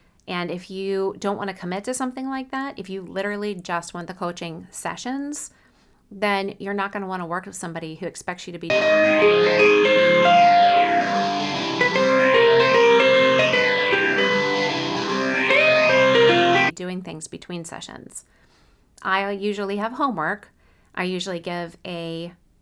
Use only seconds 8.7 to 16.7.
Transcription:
Already playing: D#5
8.78 G#2 D#3 D#5
9.04 G#2 D#3
9.18 G#2 F3
9.22 G#4
9.42 G#2 F3
9.47 C5
9.58 G#2 D#3 G#4
9.83 G#2 D#3 C5
9.97 G#2 F3
10.22 G#2 F3 F5
10.35 G2 D3
10.60 G2 D3
10.74 G2 E3
11.00 G2 E3
11.14 G2 D3
11.39 G2 D3
11.54 G2 E3
11.80 G2 E3 B4
11.94 C3 G3 C5
12.19 C3 G3
12.33 C3 A3 A#4
12.59 C3 A3 C5
12.73 C3 G3 A#4
12.98 C3 G3 C5
13.13 C3 A3
13.38 C3 A3 D#5
13.52 G2 D3 B4
13.77 G2 D3
13.91 G2 E3 G4
14.16 G2 E3 B4
14.30 G2 D3
14.55 G2 D3
14.69 G2 E3
14.94 G2 E3
15.08 C3 G3
15.33 C3 G3
15.48 C3 A3 D#5
15.73 C3 A3
15.87 C3 G3 C5
16.12 C3 G3 A#4
16.27 C3 A3 F4
16.52 C3 A3 G4
16.66 F2 C3

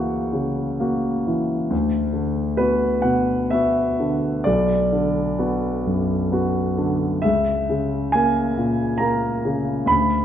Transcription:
Already playing: C#2 E3 A#3 F#4 C#5
0.33 C#3
0.80 A#3 F#4
1.27 E3
1.70 D2
2.13 D3
2.57 B3 F#4 B4
3.02 B2 F#5
3.50 B3 F#4 E5
4.00 D3
4.44 B1 D5
4.92 D3
5.39 B3 F#4
5.87 F#2
6.32 B3 F#4
6.78 D3
7.22 C#2 E5
7.69 C#3
8.12 A#3 A#4 G#5
8.57 A#2
8.98 A#3 A#4 A#5
9.45 C#3
9.86 D2 B5

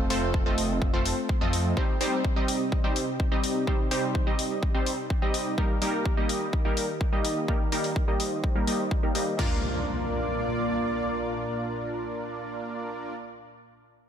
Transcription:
Already playing: A3 C4 F4
0.10 F1 A3 C4 F4 A4 C5, open hi-hat
0.34 kick
0.46 F1 A3 C4 F4 A4 D#5
0.58 open hi-hat
0.82 kick
0.94 F1 A3 C4 F4 A4 C5
1.05 open hi-hat
1.29 kick
1.41 F2 A3 C4 F4 A4 D#5
1.53 open hi-hat
1.77 C3 G3 C4 D#4 G4 C5, kick
2.01 G3 C4 D#4 G4 C5, open hi-hat
2.25 kick
2.36 G3 C4 D#4 G4 D#5
2.48 open hi-hat
2.72 kick
2.84 G3 C4 D#4 G4 C5
2.96 open hi-hat
3.20 kick
3.32 G3 C4 D#4 G4 D#5
3.44 open hi-hat
3.67 G3 C4 D#4 G4 C5, kick
3.91 G3 C4 D#4 G4 C5, open hi-hat
4.15 kick
4.27 G3 C4 D#4 G4 D#5
4.39 open hi-hat
4.63 kick
4.75 G3 C4 D#4 G4 C5
4.86 open hi-hat
5.10 kick
5.22 G3 C4 D#4 G4 D#5
5.34 open hi-hat
5.58 D#3 G3 A#3 D#4 G4 A#4, kick
5.82 G3 A#3 D#4 G4 A#4, open hi-hat
6.05 kick
6.17 G3 A#3 D#4 G4 D#5
6.29 open hi-hat
6.53 kick
6.65 G3 A#3 D#4 G4 A#4
6.77 open hi-hat
7.01 kick
7.13 G3 A#3 D#4 G4 D#5
7.25 open hi-hat
7.48 G3 A#3 D#4 G4 A#4 C5, kick
7.72 G3 A#3 D#4 G4 A#4, open hi-hat
7.84 open hi-hat
7.96 kick
8.08 G3 A#3 D#4 G4 D#5
8.20 open hi-hat
8.44 kick
8.56 G3 A#3 D#4 G4 A#4
8.67 G3 A#3 D#4 G4 D#5, open hi-hat
8.91 kick
9.03 G3 A#3 D#4 G4 A#4
9.15 G3 A#3 D#4 G4 D#5, open hi-hat
9.39 A#2 A#3 D4 F4 A#4 D5, kick, crash, impact

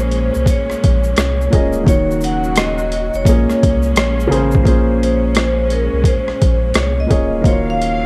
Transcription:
Already playing: A#1 A#2 G#3 A#3 C#4 G#4 C5
0.11 closed hi-hat
0.34 C2, shaker
0.46 kick, closed hi-hat, shaker
0.50 C#5
0.70 A#1, cross-stick, shaker
0.84 A#1, kick, closed hi-hat
1.04 shaker
1.16 C2, cross-stick, closed hi-hat, shaker
1.41 shaker
1.50 D1 A#2 A#3 C#4 G#4, kick, closed hi-hat
1.55 D#5
1.73 shaker
1.83 D#1 C#3 D#3 F#3 A#3 D#4 F#4, kick
1.88 C#5, closed hi-hat, shaker
2.11 shaker
2.21 F#5, closed hi-hat, shaker
2.44 shaker
2.56 D#5, cross-stick, closed hi-hat, shaker
2.78 shaker
2.92 closed hi-hat
3.14 F1 C#5, shaker
3.25 A#1 A#2 G#3 A#3 C#4, kick, closed hi-hat, shaker
3.29 G#4 C#5
3.49 C2, cross-stick, shaker
3.63 C2, kick, closed hi-hat
3.82 shaker
3.96 A#1, cross-stick, closed hi-hat, shaker
4.20 shaker
4.27 A1 C#3 A#3 C#4 G#4
4.32 C5, closed hi-hat
4.51 kick, shaker
4.62 A#1 A#2 G#3 A#3 C#4 G#4, kick
4.67 C5, closed hi-hat
5.03 C5, closed hi-hat
5.35 C5, cross-stick, closed hi-hat
5.70 A#4, closed hi-hat
5.93 C2
6.04 C5, kick, closed hi-hat
6.28 A#1, cross-stick
6.42 A#1, kick, closed hi-hat
6.74 C2 C#5, cross-stick, closed hi-hat
7.00 D#5
7.06 A#2 A#3 C#4
7.11 D1 G#4 C#5, kick, closed hi-hat
7.41 D#1 C#3 D#3 F#3 A#3 F4 F#4 F5, kick
7.45 C5 C#5, closed hi-hat
7.52 C#5
7.70 F5
7.82 closed hi-hat

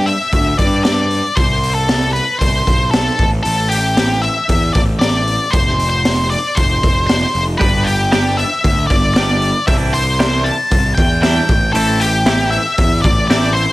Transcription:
Already playing: G2
0.06 E5, open hi-hat
0.33 D2, kick, open hi-hat
0.58 G2 D5, kick, open hi-hat
0.84 D5, snare, open hi-hat
1.11 open hi-hat
1.35 C2 C5, kick, open hi-hat
1.63 open hi-hat
1.75 A4
1.89 snare, open hi-hat
2.13 B4, open hi-hat
2.39 C2 C5, kick, open hi-hat
2.67 B1, kick, open hi-hat
2.91 A4, snare, open hi-hat
3.19 A1, kick, open hi-hat
3.43 A1 A4, open hi-hat
3.68 G4, open hi-hat
3.97 snare, open hi-hat
4.22 E5, open hi-hat
4.49 E2, kick, open hi-hat
4.73 A1 D5, kick, open hi-hat
4.99 D5, snare, open hi-hat
5.27 open hi-hat
5.51 F1 C5, kick, open hi-hat
5.67 snare
5.79 open hi-hat
5.90 C5
6.05 snare, open hi-hat
6.30 D5, open hi-hat
6.55 F1 C5, kick, open hi-hat
6.83 F1, kick, open hi-hat
7.07 C5, snare, open hi-hat
7.35 F1, open hi-hat
7.58 G1 G3 B3 D4 G4 B4, kick, open hi-hat
7.84 G4, open hi-hat
8.12 G3 B3 D4 G4, snare, open hi-hat
8.37 E5, open hi-hat
8.64 D2, kick, open hi-hat
8.87 G1 D5, kick, open hi-hat
9.14 G3 B3 D4 G4 D5, snare, open hi-hat
9.42 open hi-hat
9.67 C2 E3 G3 D4 E4 E5, kick, open hi-hat
9.94 C5, open hi-hat
10.19 E3 G3 D4 E4, snare, open hi-hat
10.44 A5, open hi-hat
10.71 C2, kick, open hi-hat
10.95 E2 G5, kick, open hi-hat
11.22 E3 G3 D4 E4 G5, snare, open hi-hat
11.49 A1, kick, open hi-hat
11.73 A1 E3 A3 C4 E4 A4, open hi-hat
12.00 G4, open hi-hat
12.26 E3 A3 C4 E4, snare, open hi-hat
12.50 E5, open hi-hat
12.78 E2, kick, open hi-hat
13.02 A1 D5, kick, open hi-hat
13.28 E3 A3 C4 E4 D5, snare, open hi-hat
13.53 C5, open hi-hat

